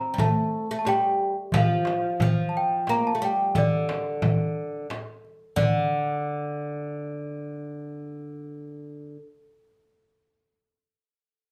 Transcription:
0.00 0.14 C4 medium
0.00 0.20 A#5 medium
0.14 0.19 G3 medium
0.18 0.66 A3 medium
0.18 0.75 A5 medium
0.18 darbuka dum medium
0.18 frame drum medium
0.71 0.86 A3 medium
0.79 0.86 A5 medium
0.85 1.33 G3 medium
0.85 1.34 G5 medium
0.85 darbuka tek medium
0.85 frame drum medium
1.19 darbuka ka soft
1.52 2.21 F3 medium
1.52 darbuka dum medium
1.52 frame drum medium
1.57 2.51 F5 medium
1.85 darbuka tek medium
1.85 frame drum medium
2.20 2.90 F3 medium
2.20 darbuka dum medium
2.20 frame drum medium
2.49 2.55 A5 medium
2.57 2.90 G5 medium
2.87 3.14 A#3 medium
2.87 3.06 A#5 medium
2.87 darbuka tek medium
2.87 frame drum medium
3.07 3.23 A5 medium
3.15 3.21 A3 medium
3.22 3.53 G3 medium
3.22 3.57 G5 medium
3.55 4.86 D3 medium
3.55 4.87 D5 medium
3.55 darbuka dum medium
3.55 frame drum medium
3.89 darbuka tek medium
3.89 frame drum medium
4.22 frame drum medium
4.22 darbuka dum medium
4.90 darbuka tek medium
4.90 frame drum medium
5.25 darbuka ka soft
5.56 9.16 D3 medium
5.56 9.16 D5 medium
5.56 darbuka dum medium
5.56 frame drum medium

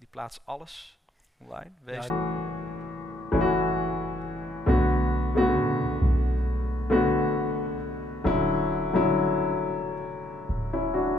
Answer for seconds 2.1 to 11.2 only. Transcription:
2.10 3.29 F#1 loud
2.10 3.32 E3 medium
2.10 3.33 A3 medium
2.10 3.34 C#4 medium
2.10 3.41 F#4 loud
3.32 4.63 F#1 loud
3.32 4.17 E3 medium
3.32 4.17 A3 medium
3.32 4.18 C#4 medium
3.32 3.41 E4 medium
3.41 4.22 F#4 medium
4.66 5.58 B1 loud
4.66 5.09 D3 medium
4.66 5.09 A3 medium
4.66 5.10 B3 medium
4.66 5.10 F#4 medium
5.35 5.41 C#3 medium
5.35 6.33 A3 medium
5.35 6.34 B3 medium
5.35 6.34 F#4 medium
5.41 6.36 D3 medium
5.57 5.83 B2 loud
5.81 6.01 B1 loud
6.02 7.17 B1 loud
6.90 7.75 D3 medium
6.90 7.75 A3 medium
6.90 7.76 B3 medium
6.90 7.76 F#4 medium
7.15 7.72 A1 medium
7.70 8.23 B1 loud
8.24 10.45 D1 loud
8.24 8.67 D3 medium
8.24 8.67 F#3 medium
8.24 8.68 C#4 medium
8.24 8.68 E4 medium
8.93 9.91 D3 medium
8.93 9.92 F#3 medium
8.93 9.92 C#4 medium
8.93 9.93 E4 medium
10.49 11.18 D1 loud
10.73 10.93 C#4 medium
10.73 10.93 E4 medium
10.94 11.17 D4 medium
10.94 11.17 F#4 medium

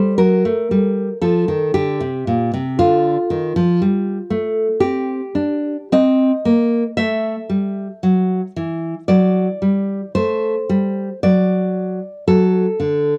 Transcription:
0.00 0.17 G3 medium
0.00 0.16 C5 loud
0.18 0.43 F#3 medium
0.18 1.18 A#4 loud
0.45 0.69 A3 medium
0.71 1.08 G3 medium
1.22 1.47 F3 medium
1.22 1.72 A4 medium
1.48 1.73 D#3 medium
1.74 1.99 D3 medium
1.74 2.75 G4 loud
2.00 2.25 C3 medium
2.27 2.52 A#2 medium
2.54 2.78 C3 medium
2.79 3.16 D3 medium
2.79 4.77 F4 loud
3.30 3.55 D#3 medium
3.56 3.80 F3 medium
3.82 4.17 G3 medium
4.30 4.67 A3 medium
4.80 5.20 C4 medium
4.80 5.88 G4 loud
5.35 5.76 D4 medium
5.92 6.31 C4 medium
5.92 6.94 D#5 loud
6.45 6.83 A#3 medium
6.97 7.35 A3 medium
6.97 9.02 E5 loud
7.50 7.87 G3 medium
8.03 8.40 F#3 medium
8.56 8.94 E3 medium
9.08 9.47 F#3 medium
9.08 10.11 D5 loud
9.62 10.00 G3 medium
10.15 10.54 A3 medium
10.15 11.19 C5 loud
10.69 11.08 G3 medium
11.23 11.99 F#3 medium
11.23 12.24 D5 loud
12.28 12.65 F#3 medium
12.28 13.18 A4 loud
12.80 13.18 D3 medium

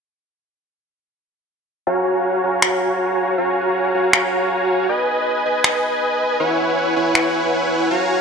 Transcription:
1.87 2.41 F#4 medium
1.87 2.41 C#5 medium
1.87 2.41 F5 medium
1.87 2.41 G#5 medium
1.87 2.41 A#5 medium
2.44 3.36 F#4 medium
2.44 3.36 C#5 medium
2.44 3.36 F5 medium
2.44 3.36 G#5 medium
2.44 3.36 A#5 medium
2.62 finger snap medium
3.38 3.92 F#4 medium
3.38 3.92 C#5 medium
3.38 3.92 F5 medium
3.38 3.92 G#5 medium
3.38 3.92 A#5 medium
3.95 4.87 F#4 medium
3.95 4.87 C#5 medium
3.95 4.87 F5 medium
3.95 4.87 G#5 medium
3.95 4.87 A#5 medium
4.13 finger snap medium
4.89 5.43 B4 medium
4.89 5.43 D#5 medium
4.89 5.43 G#5 medium
5.45 6.38 B4 medium
5.45 6.38 D#5 medium
5.45 6.38 G#5 medium
5.64 finger snap medium
6.40 6.94 E4 medium
6.40 6.94 B4 medium
6.40 6.94 C#5 medium
6.40 6.94 F#5 medium
6.40 6.94 G#5 medium
6.96 7.89 E4 medium
6.96 7.89 B4 medium
6.96 7.89 C#5 medium
6.96 7.89 F#5 medium
6.96 7.89 G#5 medium
7.15 finger snap medium
7.91 8.21 F#4 medium
7.91 8.21 C#5 medium
7.91 8.21 F5 medium
7.91 8.21 G#5 medium
7.91 8.21 A#5 medium

